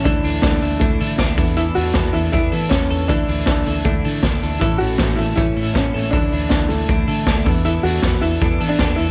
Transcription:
<<
  \new Staff \with { instrumentName = "Synth keys" } { \time 4/4 \key d \lydian \tempo 4 = 158 <a d' e' a'>2.~ <a d' e' a'>8 <b d' e' a'>8~ | <b d' e' a'>2~ <b d' e' a'>8 <a b e' b'>4. | <a d' e' a'>1 | <a cis' e' a'>1 |
<a d' e' a'>2.~ <a d' e' a'>8 <b d' e' a'>8~ | <b d' e' a'>1 | }
  \new Staff \with { instrumentName = "Clean electric guitar" } { \time 4/4 \key d \lydian <e a'>8 d'8 a8 a'8 d'8 a'8 d'8 e8 | <e a'>8 d'8 b8 a'8 d'8 a'4 a'8 | <e a'>8 d'8 a8 a'8 d'8 a'8 d'8 a'8 | <e a'>8 cis'8 a8 a'8 cis'8 a'8 cis'8 a'8 |
<e a'>8 d'8 a8 a'8 d'8 a'8 d'8 e8 | <e a'>8 d'8 b8 a'8 d'8 a'8 d'8 a'8 | }
  \new Staff \with { instrumentName = "Steel-string acoustic guitar" } { \time 4/4 \key d \lydian <d a d' e'>8 <a d' e'>8 <d a d' e'>8 <a d' e'>8 <d a d' e'>8 <a d' e'>8 <d a d' e'>8 <b d' a'>8 | <e b d' a'>8 <b d' a'>8 <e b d' a'>8 <b d' a'>8 <e b d' a'>8 <b d' a'>8 <e b d' a'>8 <b d' a'>8 | <d a d' e'>8 <a d' e'>8 <d a d' e'>8 <a d' e'>8 <d a d' e'>8 <a d' e'>8 <d a d' e'>8 <a d' e'>8 | <a, e a cis' e'>8 <a cis' e'>8 <e a cis' e'>8 <a cis' e'>8 <a, e a cis' e'>8 <a cis' e'>8 <e a cis' e'>8 <a cis' e'>8 |
<d a d' e'>8 <a d' e'>8 <d a d' e'>8 <a d' e'>8 <d a d' e'>8 <a d' e'>8 <d a d' e'>8 <b d' a'>8 | <e b d' a'>8 <b d' a'>8 <e b d' a'>8 <b d' a'>8 <e b d' a'>8 <b d' a'>8 <e b d' a'>8 <b d' a'>8 | }
  \new Staff \with { instrumentName = "Upright piano" } { \time 4/4 \key d \lydian d'4 d'4 a4. r8 | e'8 fis'4 e'8 e'4 cis'4 | d'4 d'4 a4. r8 | e'8 fis'4 e'8 e'4 cis'8 cis'8 |
d'4 d'8 a2 r8 | e'8 fis'4 e'4~ e'16 d'8. e'8 | }
  \new Staff \with { instrumentName = "Fingered electric bass" } { \clef bass \time 4/4 \key d \lydian d,8 d,8 d,8 d,8 d,8 d8 d,8 e,8~ | e,8 e,8 e,8 e,8 e,8 e8 e,8 e,8 | d,8 d,8 d,8 d,8 d,8 d8 d,8 d,8 | a,,8 a,,8 a,,8 a,,8 a,,8 a,8 a,,8 a,,8 |
d,8 d,8 d,8 d,8 d,8 d8 d,8 e,8~ | e,8 e,8 e,8 e,8 e,8 e8 e,8 e,8 | }
  \new DrumStaff \with { instrumentName = "Drums" } \drummode { \time 4/4 <hh bd>8 hho8 <hh bd sn>8 hho8 <hh bd>8 hho8 <hh bd sn>8 <hho bd>8 | hh8 hho8 <hh bd sn>8 hho8 <hh bd>8 hho8 <hh bd sn>8 hho8 | <hh bd>8 hho8 <hh bd sn>8 hho8 <hh bd>8 hho8 <hh bd sn>8 hho8 | <hh bd>8 hho8 <hh bd sn>8 hho8 <hh bd>8 hho8 <hh bd sn>8 hho8 |
<hh bd>8 hho8 <hh bd sn>8 hho8 <hh bd>8 hho8 <hh bd sn>8 <hho bd>8 | hh8 hho8 <hh bd sn>8 hho8 <hh bd>8 hho8 <hh bd sn>8 hho8 | }
>>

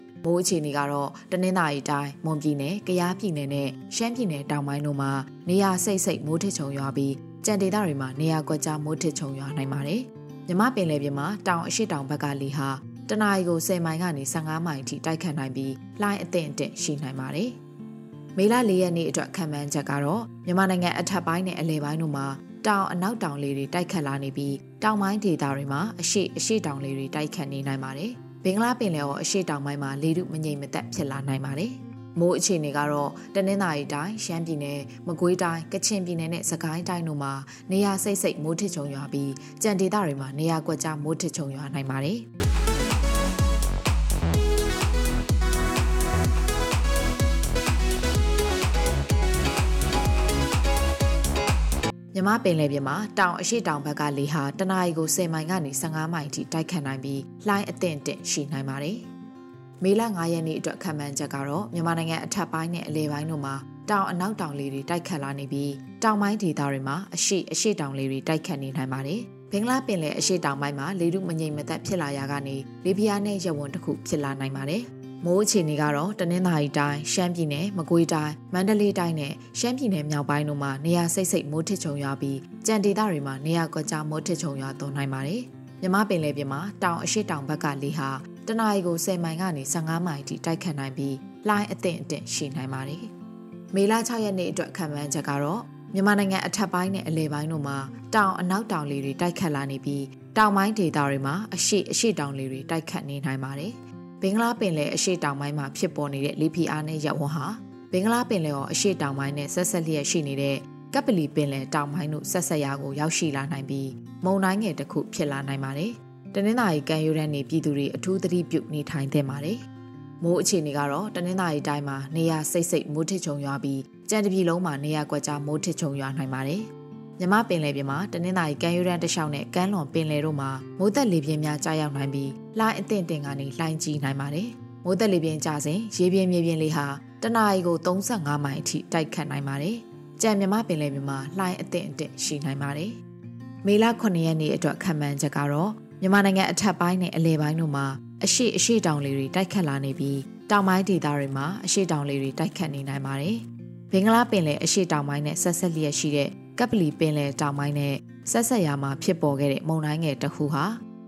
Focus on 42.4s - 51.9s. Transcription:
<<
  \new Staff \with { instrumentName = "Digital synth lead" } { \time 4/4 \key e \major \tempo 4 = 126 gis'8 a'16 b'16 r16 cis''8 r16 cis''16 r4. r16 | gis'8 gis'16 fis'16 r16 b'16 r8. fis'4.~ fis'16~ | fis'8 gis'16 b'16 r16 cis''8 r16 cis''16 r8 b'8 fis'16 r16 b'16 | gis'8 gis'16 fis'16 r16 b'16 r8. fis'4.~ fis'16~ |
fis'8 gis'16 b'16 r16 cis''8 r16 cis''16 r4. r16 | }
  \new Staff \with { instrumentName = "Supersaw synth" } { \time 4/4 \key e \major <fis a cis' e' gis'>8 <fis a cis' e' a'>16 <fis a cis' e' b'>16 r16 <fis a cis' e' cis''>8 r16 <fis a cis' e' cis''>16 r4. r16 | <b e' gis'>8 <b e' gis'>16 <b e' fis'>16 r16 <b e' b'>16 r8. <b e' fis'>4.~ <b e' fis'>16~ | <b e' fis'>8 <b e' gis'>16 <b e' b'>16 r16 <b e' cis''>8 r16 <b e' cis''>16 r8 <b e' b'>8 <b e' fis'>16 r16 <b e' b'>16 | <cis' gis'>8 <cis' e' gis'>16 <cis' e' fis'>16 r16 <cis' e' b'>16 r8. <cis' e' fis'>4.~ <cis' e' fis'>16~ |
<cis' e' fis'>8 <cis' e' gis'>16 <cis' e' b'>16 r16 <cis' e' cis''>8 r16 <cis' e' cis''>16 r4. r16 | }
  \new Staff \with { instrumentName = "Steel-string acoustic guitar" } { \time 4/4 \key e \major r1 | r1 | r1 | r8 <e gis cis' gis'>16 r8 <e gis cis' gis'>16 r8 <e gis cis' gis'>16 r8 <e gis cis' gis'>16 r8. <e gis cis' gis'>16~ |
<e gis cis' gis'>8 <e gis cis' gis'>16 r8 <e gis cis' gis'>16 r8 <e gis cis' gis'>16 r8 <e gis cis' gis'>16 r8. <e a cis' a'>16 | }
  \new Staff \with { instrumentName = "Detuned saw bass" } { \clef bass \time 4/4 \key e \major r8 fis,,16 r8. fis,,16 r8. fis,,16 r8. fis,,16 e,16 | r8 e,,16 r8. e,,16 r8. e,,16 r8. e,,16 e,16 | r8 e,,16 r8. e,,16 r8. e,,16 r8. e,,16 cis,16 | r8 cis,16 r8. cis,16 r8. cis,16 r8. cis,16 gis,,16 |
r8 cis,16 r8. cis,16 r8. cis,16 r8. cis,16 a,16 | }
  \new DrumStaff \with { instrumentName = "Drums" } \drummode { \time 4/4 <bd cymr>16 hc16 hho8 <hc bd cymr>8 hho8 <bd cymr>8 hho8 <hc bd cymr>8 hho8 | <bd cymr>8 hho8 <hc bd cymr>8 hho8 <bd cymr>8 hho8 <hc bd cymr>8 hho8 | <bd cymr>16 hc16 hho8 <hc bd cymr>8 hho8 <bd cymr>8 hho8 <hc bd cymr>8 hho8 | <bd cymr>8 hho8 <hc bd cymr>8 hho8 <bd cymr>8 hho8 <hc bd cymr>8 hho8 |
<bd cymr>16 hc16 hho8 <hc bd cymr>8 hho8 <bd cymr>8 hho8 <hc bd cymr>8 hho8 | }
>>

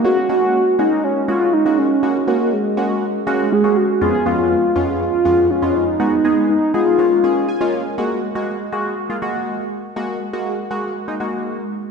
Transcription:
<<
  \new Staff \with { instrumentName = "Soft synth lead" } { \time 4/4 \key fis \major \tempo 4 = 121 fis'8 fis'4 dis'8 cis'8 eis'8 dis'8 cis'8~ | cis'8 ais8 gis2 gis'8 fis'8 | gis'8 eis'4. eis'4 cis'8 dis'8~ | dis'4 dis'8 eis'2 r8 |
r1 | r1 | }
  \new Staff \with { instrumentName = "Synth keys" } { \time 4/4 \key fis \major << { r1 | r1 | r1 | r2. gis''4 |
r1 | r1 | } \\ { <gis ais cis' fis'>16 r16 <gis ais cis' fis'>8 r8 <gis ais cis' fis'>8 r8 <gis ais cis' fis'>8 r16 <gis ais cis' fis'>8 r16 | <gis ais cis' fis'>16 r16 <gis ais cis' fis'>8 r8 <gis ais cis' fis'>8 r8 <gis ais cis' fis'>8 r16 <gis ais cis' fis'>8 r16 | <eis, gis b cis' eis'>16 r16 <eis, gis b cis' eis'>8 r8 <eis, gis b cis' eis'>8 r8 <eis, gis b cis' eis'>8 r16 <eis, gis b cis' eis'>8 r16 | <gis b dis' fis'>16 r16 <gis b dis' gis'>8 r8 <gis b dis' gis'>8 <gis ais cis' eis'>8 <gis ais cis' gis'>8 r16 <gis ais cis' eis'>8 r16 |
<gis ais fis'>8 r16 <gis ais fis'>8 r16 <gis ais fis'>8 r16 <gis ais eis'>16 <gis ais fis'>8. r8. | <gis ais fis'>8 r16 <gis ais fis'>8 r16 <gis ais fis'>8 r16 <gis ais dis'>16 <gis ais fis'>8. r8. | } >> }
>>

